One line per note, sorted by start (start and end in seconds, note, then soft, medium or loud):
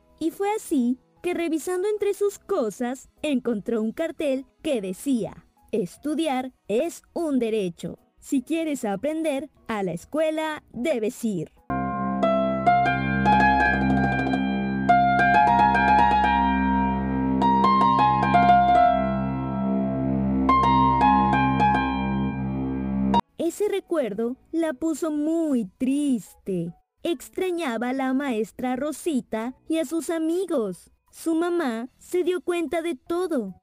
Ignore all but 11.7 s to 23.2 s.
11.70 11.96 C2 medium
11.70 13.29 C5 medium
11.70 12.29 F5 medium
11.70 12.49 G5 medium
11.98 15.42 C2 medium
12.23 12.72 E5 medium
12.66 14.88 F5 medium
12.86 13.31 G5 medium
13.25 13.38 G#5 medium
13.32 13.46 G5 medium
13.40 13.66 G#5 medium
13.60 13.65 G5 medium
13.65 13.73 G5 soft
13.73 13.81 G5 soft
13.81 13.89 G5 soft
13.90 13.97 G5 soft
13.97 14.03 G5 soft
14.04 14.12 G5 medium
14.12 14.18 G5 soft
14.19 14.26 G5 medium
14.27 14.33 G5 soft
14.33 15.19 G5 medium
14.89 17.11 F5 medium
15.19 15.40 G5 medium
15.34 15.58 G#5 medium
15.43 18.90 C2 medium
15.43 15.98 A#5 medium
15.59 15.80 G#5 medium
15.74 15.94 G5 medium
15.88 16.11 G#5 medium
15.98 17.41 A#5 medium
16.11 16.30 G#5 medium
16.24 18.05 G5 medium
17.42 17.81 A#5 medium
17.64 19.38 C6 medium
17.81 19.68 A#5 medium
17.99 18.28 G#5 medium
18.23 18.42 G5 medium
18.34 18.48 F5 medium
18.42 20.49 G5 medium
18.49 18.68 F5 medium
18.68 18.81 F5 soft
18.75 21.05 E5 medium
18.91 22.36 C2 medium
20.49 22.23 C6 medium
20.63 22.50 A#5 medium
21.01 21.39 G#5 medium
21.33 21.66 G5 medium
21.60 21.80 G#5 medium
21.74 23.20 G5 medium
22.37 23.20 C2 medium
23.14 23.20 A#5 medium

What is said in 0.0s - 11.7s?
Y fue así que revisando entre sus cosas encontró un cartel que decía, estudiar es un derecho. Si quieres aprender, a la escuela debes ir.